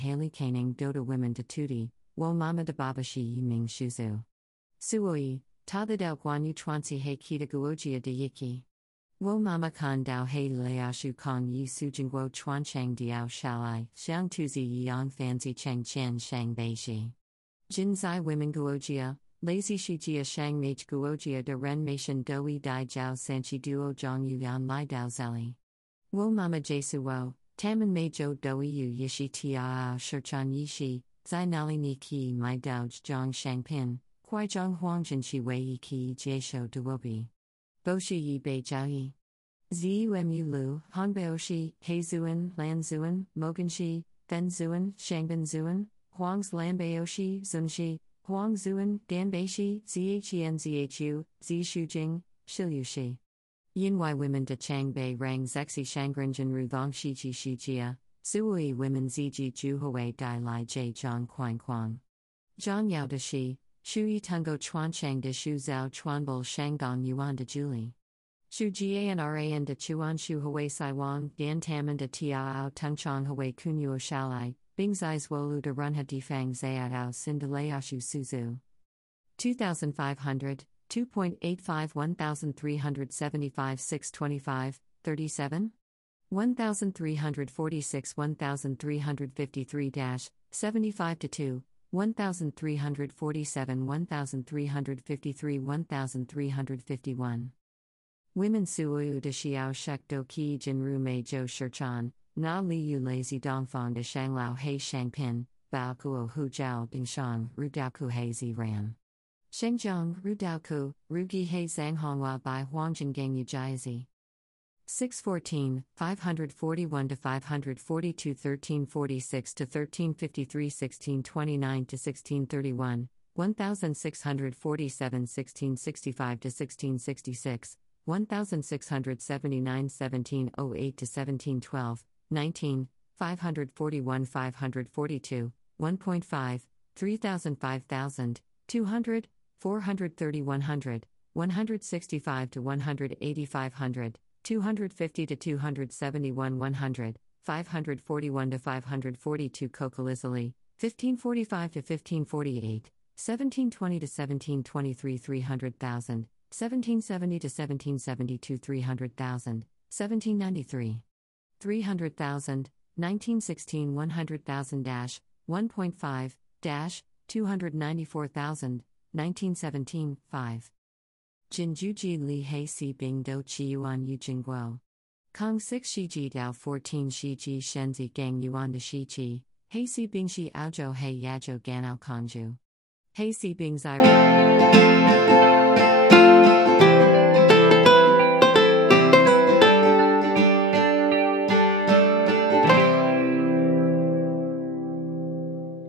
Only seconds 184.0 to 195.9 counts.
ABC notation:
X:1
M:4/4
L:1/16
Q:"Swing 16ths" 1/4=82
K:C
V:1 name="Hollow-body jazz guitar"
C12 F4 | G4 A A B3 c A2 G c B2 | A12 z4 | c16 |]
V:2 name="Clean electric guitar"
[A,F]2 A,2 F2 C2 A,2 C2 F2 A,2 | E,2 D E G2 E2 G2 E2 C2 E2 | G,2 D2 G2 D2 G2 D2 A,2 D2 | [E,CEG]16 |]
V:3 name="Steel-string acoustic guitar"
[F,A,CFA]3 [CFA] [F,A,CFA]2 [A,CFA] [CFA]3 [A,CFA]2 [F,A,CFA]2 [A,CFA] [CFA] | [C,E,G,CEc] [G,CEc]2 [G,CEc] [C,E,G,CEc]2 [G,CEc] [G,CE]3 [G,CEc]2 [C,E,G,CEc]2 [G,CEc] [G,CEc] | [G,DGA] [DGA]2 [DGA] [G,DGA]2 [G,DGA]4 [G,DGA]2 [G,DGA]2 [G,DGA] [DGA] | [C,E,G,CEc]16 |]
V:4 name="String section"
[C,F,A,FA]16 | z16 | z16 | z16 |]